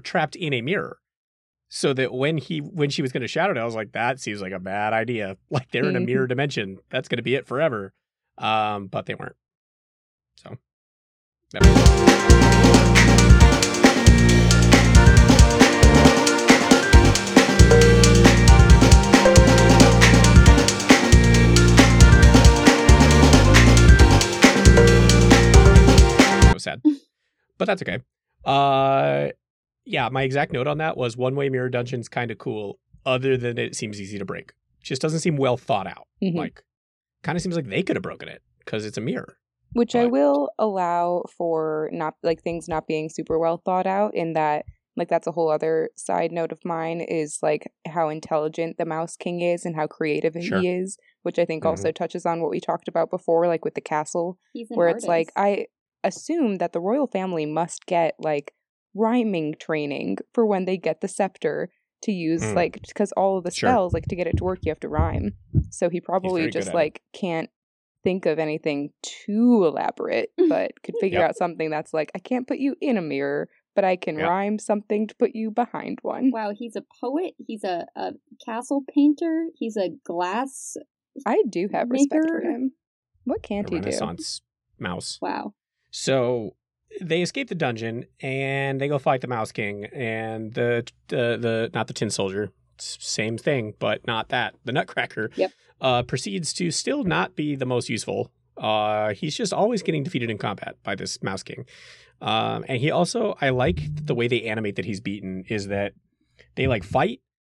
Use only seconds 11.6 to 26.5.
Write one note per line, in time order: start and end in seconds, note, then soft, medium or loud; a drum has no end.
11.60 11.81 A#1 medium
11.60 13.36 G3 medium
11.60 11.69 G3 medium
11.60 16.89 F4 loud
11.60 13.05 F4 loud
11.60 13.05 G4 medium
11.60 13.37 A#4 loud
11.60 13.05 A#4 loud
11.60 kick loud
11.60 closed hi-hat soft
11.60 ride loud
11.75 snare medium
11.75 closed hi-hat soft
11.85 kick medium
11.85 closed hi-hat medium
11.85 ride medium
11.97 closed hi-hat soft
12.07 snare loud
12.07 clap loud
12.07 closed hi-hat soft
12.07 ride medium
12.19 12.62 G3 medium
12.19 closed hi-hat soft
12.29 13.35 A#1 medium
12.29 kick loud
12.29 closed hi-hat medium
12.29 ride medium
12.41 snare medium
12.41 closed hi-hat soft
12.52 closed hi-hat soft
12.52 ride medium
12.64 snare medium
12.64 closed hi-hat soft
12.74 12.83 D4 medium
12.74 snare loud
12.74 closed hi-hat medium
12.74 ride medium
12.86 closed hi-hat soft
12.96 13.17 A#3 medium
12.96 clap loud
12.96 closed hi-hat soft
12.96 ride medium
13.08 13.14 F4 medium
13.08 13.14 G4 medium
13.08 13.14 A#4 loud
13.08 snare soft
13.08 closed hi-hat soft
13.18 13.27 D4 medium
13.18 closed hi-hat medium
13.18 ride medium
13.30 13.39 F4 medium
13.30 kick loud
13.30 closed hi-hat soft
13.40 16.89 A#3 medium
13.40 13.46 A#3 medium
13.40 16.89 D4 medium
13.40 13.47 D4 loud
13.40 13.47 F4 medium
13.40 13.47 A#4 loud
13.40 kick loud
13.40 closed hi-hat soft
13.40 ride medium
13.52 snare soft
13.52 closed hi-hat soft
13.62 closed hi-hat medium
13.62 ride medium
13.74 closed hi-hat soft
13.84 snare loud
13.84 clap loud
13.84 closed hi-hat soft
13.84 ride medium
13.96 14.39 A#3 medium
13.96 snare medium
14.06 15.34 A#1 medium
14.06 kick loud
14.06 closed hi-hat medium
14.06 ride medium
14.18 closed hi-hat soft
14.18 ride soft
14.29 closed hi-hat soft
14.29 ride medium
14.51 14.60 F4 medium
14.51 closed hi-hat medium
14.51 ride medium
14.62 closed hi-hat soft
14.73 14.94 C4 medium
14.73 snare loud
14.73 clap loud
14.73 closed hi-hat soft
14.73 ride loud
14.85 closed hi-hat soft
14.95 15.01 D4 medium
14.95 15.01 F4 medium
14.95 15.04 F4 medium
14.95 15.01 A#4 loud
14.95 kick medium
14.95 closed hi-hat medium
14.95 ride medium
15.06 15.16 G4 medium
15.06 kick loud
15.06 closed hi-hat soft
15.17 15.22 A#3 medium
15.17 16.58 D4 loud
15.17 16.58 F4 medium
15.17 16.58 A#4 loud
15.17 kick loud
15.17 closed hi-hat soft
15.17 ride medium
15.28 snare medium
15.28 closed hi-hat soft
15.39 kick loud
15.39 closed hi-hat medium
15.39 ride medium
15.50 closed hi-hat soft
15.61 snare loud
15.61 clap loud
15.61 closed hi-hat soft
15.61 ride medium
15.72 16.15 A#3 medium
15.72 closed hi-hat soft
15.83 16.05 D2 medium
15.83 kick loud
15.83 closed hi-hat medium
15.83 ride loud
15.83 ride medium
15.95 snare medium
15.95 closed hi-hat soft
16.05 snare loud
16.05 closed hi-hat soft
16.05 ride medium
16.17 snare soft
16.17 closed hi-hat soft
16.26 16.36 F4 medium
16.26 closed hi-hat medium
16.26 ride medium
16.38 closed hi-hat soft
16.38 ride soft
16.49 16.70 C4 medium
16.49 snare loud
16.49 clap loud
16.49 closed hi-hat soft
16.49 ride medium
16.61 16.67 D4 medium
16.61 16.67 F4 medium
16.61 16.67 A#4 medium
16.61 snare soft
16.61 closed hi-hat soft
16.71 16.80 F4 medium
16.71 snare loud
16.71 closed hi-hat medium
16.71 ride medium
16.82 16.92 G4 medium
16.82 closed hi-hat soft
16.93 17.09 G1 loud
16.93 20.42 G3 medium
16.93 16.99 G3 medium
16.93 18.68 F4 medium
16.93 17.00 F4 loud
16.93 17.00 G4 medium
16.93 20.42 A#4 loud
16.93 17.00 A#4 loud
16.93 kick loud
16.93 closed hi-hat soft
16.93 ride loud
17.04 snare soft
17.04 closed hi-hat soft
17.15 closed hi-hat medium
17.15 ride medium
17.27 closed hi-hat soft
17.37 snare loud
17.37 clap loud
17.37 closed hi-hat soft
17.37 ride medium
17.48 17.92 G3 medium
17.48 snare medium
17.59 18.87 A#1 medium
17.59 kick loud
17.59 closed hi-hat medium
17.59 ride medium
17.70 17.81 A#4 medium
17.70 closed hi-hat soft
17.70 ride soft
17.81 closed hi-hat soft
17.81 ride loud
18.03 18.13 D4 medium
18.03 closed hi-hat medium
18.03 ride medium
18.15 closed hi-hat soft
18.25 18.47 A#3 medium
18.25 snare loud
18.25 clap loud
18.25 closed hi-hat soft
18.25 ride loud
18.37 closed hi-hat soft
18.48 18.57 D4 medium
18.48 18.54 F4 loud
18.48 18.54 G4 medium
18.48 18.54 A#4 loud
18.48 kick loud
18.48 closed hi-hat medium
18.48 ride medium
18.59 18.69 F4 medium
18.59 kick loud
18.59 closed hi-hat soft
18.69 18.75 G3 medium
18.69 20.11 F4 loud
18.69 20.44 G4 medium
18.69 20.11 G4 medium
18.69 20.11 A#4 loud
18.69 kick loud
18.69 closed hi-hat soft
18.69 ride medium
18.81 snare medium
18.81 closed hi-hat soft
18.91 kick loud
18.91 closed hi-hat medium
18.91 ride medium
19.03 closed hi-hat soft
19.14 snare loud
19.14 clap loud
19.14 closed hi-hat soft
19.14 ride medium
19.25 19.69 G3 medium
19.25 19.87 C5 medium
19.25 closed hi-hat soft
19.36 20.42 A#1 medium
19.36 kick loud
19.36 closed hi-hat medium
19.36 ride medium
19.47 snare medium
19.47 closed hi-hat soft
19.58 closed hi-hat soft
19.58 ride medium
19.69 snare medium
19.69 closed hi-hat soft
19.80 19.89 D4 medium
19.80 snare loud
19.80 closed hi-hat medium
19.80 ride medium
19.92 closed hi-hat soft
20.02 20.23 A#3 medium
20.02 clap loud
20.02 closed hi-hat soft
20.02 ride loud
20.13 20.20 F4 medium
20.13 20.20 G4 medium
20.13 20.20 A#4 medium
20.13 snare soft
20.13 closed hi-hat soft
20.24 20.33 D4 medium
20.24 closed hi-hat medium
20.24 ride medium
20.36 20.45 F4 medium
20.36 kick loud
20.36 closed hi-hat soft
20.46 23.95 A#3 medium
20.46 20.52 A#3 medium
20.46 23.95 D4 medium
20.46 20.53 D4 loud
20.46 22.21 F4 medium
20.46 20.53 F4 medium
20.46 20.53 A#4 loud
20.46 kick loud
20.46 closed hi-hat soft
20.46 ride medium
20.57 snare soft
20.57 closed hi-hat soft
20.68 closed hi-hat medium
20.68 ride medium
20.80 closed hi-hat soft
20.90 snare loud
20.90 clap loud
20.90 closed hi-hat soft
20.90 ride medium
21.02 21.45 A#3 medium
21.02 snare medium
21.12 22.40 A#1 medium
21.12 kick loud
21.12 closed hi-hat medium
21.12 ride medium
21.24 closed hi-hat soft
21.24 ride soft
21.34 closed hi-hat soft
21.34 ride medium
21.56 21.66 F4 medium
21.56 closed hi-hat medium
21.56 ride medium
21.68 closed hi-hat soft
21.78 22.00 C4 medium
21.78 snare loud
21.78 clap loud
21.78 closed hi-hat soft
21.78 ride medium
21.90 closed hi-hat soft
22.00 22.07 D4 medium
22.00 22.10 F4 medium
22.00 22.07 F4 medium
22.00 22.07 A#4 loud
22.00 kick loud
22.00 closed hi-hat medium
22.00 ride medium
22.12 22.22 G4 medium
22.12 kick medium
22.12 closed hi-hat soft
22.22 22.28 A#3 medium
22.22 23.42 D4 loud
22.22 23.42 F4 medium
22.22 23.97 G4 loud
22.22 23.42 A#4 loud
22.22 kick loud
22.22 closed hi-hat soft
22.22 ride medium
22.34 snare medium
22.34 closed hi-hat soft
22.45 kick loud
22.45 closed hi-hat medium
22.45 ride medium
22.56 closed hi-hat soft
22.67 snare loud
22.67 clap loud
22.67 closed hi-hat soft
22.67 ride medium
22.78 23.21 A#3 medium
22.78 closed hi-hat soft
22.88 23.33 D2 medium
22.88 kick medium
22.88 closed hi-hat medium
22.88 ride medium
23.00 snare medium
23.00 closed hi-hat soft
23.10 closed hi-hat soft
23.10 ride loud
23.23 snare medium
23.23 closed hi-hat soft
23.33 23.55 G1 medium
23.33 23.42 F4 medium
23.33 snare loud
23.33 closed hi-hat medium
23.33 ride medium
23.45 23.50 D4 loud
23.45 23.50 F4 medium
23.45 23.50 C5 loud
23.45 closed hi-hat soft
23.55 23.94 A#1 medium
23.55 23.76 C4 medium
23.55 clap loud
23.55 closed hi-hat soft
23.55 ride medium
23.67 snare soft
23.67 closed hi-hat soft
23.77 23.86 F4 medium
23.77 closed hi-hat medium
23.77 ride medium
23.88 23.98 G4 medium
23.88 kick medium
23.88 closed hi-hat soft
23.99 24.15 G1 loud
23.99 26.53 G3 medium
23.99 24.05 G3 medium
23.99 26.53 F4 medium
23.99 24.06 F4 loud
23.99 24.06 G4 medium
23.99 26.53 A#4 loud
23.99 24.06 A#4 loud
23.99 kick loud
23.99 closed hi-hat soft
23.99 ride loud
24.11 snare soft
24.11 closed hi-hat soft
24.21 closed hi-hat medium
24.21 ride medium
24.33 closed hi-hat soft
24.43 snare loud
24.43 clap loud
24.43 closed hi-hat soft
24.43 ride medium
24.55 24.98 G3 medium
24.55 snare medium
24.65 25.93 A#1 medium
24.65 kick loud
24.65 closed hi-hat medium
24.65 ride medium
24.77 24.87 A#4 medium
24.77 closed hi-hat soft
24.77 ride soft
24.87 closed hi-hat soft
24.87 ride medium
25.09 25.19 D4 medium
25.09 closed hi-hat medium
25.09 ride medium
25.21 closed hi-hat soft
25.31 25.53 A#3 medium
25.31 snare loud
25.31 clap loud
25.31 closed hi-hat soft
25.31 ride medium
25.43 closed hi-hat soft
25.54 25.63 D4 medium
25.54 25.60 F4 medium
25.54 25.60 G4 medium
25.54 25.61 G4 medium
25.54 25.60 A#4 loud
25.54 kick loud
25.54 closed hi-hat medium
25.54 ride medium
25.65 25.75 F4 medium
25.65 25.72 G4 medium
25.65 kick medium
25.65 closed hi-hat soft
25.75 25.81 G3 medium
25.75 26.53 F4 loud
25.75 26.53 G4 medium
25.75 26.53 A#4 loud
25.75 kick loud
25.75 closed hi-hat soft
25.75 ride medium
25.87 snare medium
25.87 closed hi-hat soft
25.98 kick loud
25.98 closed hi-hat medium
25.98 ride medium
26.10 closed hi-hat soft
26.19 snare loud
26.19 clap loud
26.19 closed hi-hat soft
26.19 ride medium
26.31 26.53 G3 medium
26.31 closed hi-hat soft
26.42 26.53 A#1 medium
26.42 kick medium
26.42 closed hi-hat medium
26.42 ride medium